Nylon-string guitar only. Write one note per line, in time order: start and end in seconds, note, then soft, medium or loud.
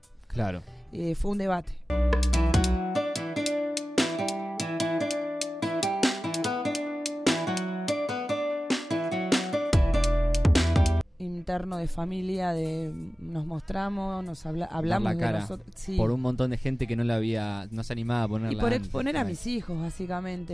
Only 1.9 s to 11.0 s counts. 1.90 2.30 D4 medium
1.90 2.30 D5 medium
2.33 2.50 E3 medium
2.33 2.49 E4 medium
2.54 2.93 F#3 medium
2.54 2.93 F#4 medium
2.95 3.11 D4 medium
2.95 3.12 D5 medium
3.16 3.32 E3 medium
3.16 3.32 E4 medium
3.36 3.94 D4 medium
3.36 3.94 D5 medium
3.98 4.14 E3 medium
3.98 4.14 E4 medium
4.18 4.57 G3 medium
4.18 4.57 G4 medium
4.60 4.76 E3 medium
4.60 4.76 E4 medium
4.80 4.97 E3 medium
4.80 4.96 E4 medium
5.00 5.58 D4 medium
5.00 5.59 D5 medium
5.62 5.79 E3 medium
5.62 5.78 E4 medium
5.83 6.22 G3 medium
5.83 6.21 G4 medium
6.24 6.40 E3 medium
6.24 6.40 E4 medium
6.45 6.61 B3 medium
6.45 6.61 B4 medium
6.65 7.23 D4 medium
6.65 7.23 D5 medium
7.26 7.43 E3 medium
7.26 7.43 E4 medium
7.47 7.86 F#3 medium
7.47 7.86 F#4 medium
7.88 8.04 D4 medium
7.88 8.05 D5 medium
8.09 8.25 B3 medium
8.09 8.25 B4 medium
8.29 8.87 D4 medium
8.29 8.88 D5 medium
8.90 9.07 E3 medium
8.90 9.07 E4 medium
9.11 9.50 F#3 medium
9.11 9.50 F#4 medium
9.53 9.69 D4 medium
9.53 9.69 D5 medium
9.73 9.90 E3 medium
9.73 9.89 E4 medium
9.94 10.52 D4 medium
9.94 10.52 D5 medium
10.55 10.72 E3 medium
10.55 10.71 E4 medium
10.76 11.01 G3 medium
10.76 11.01 G4 medium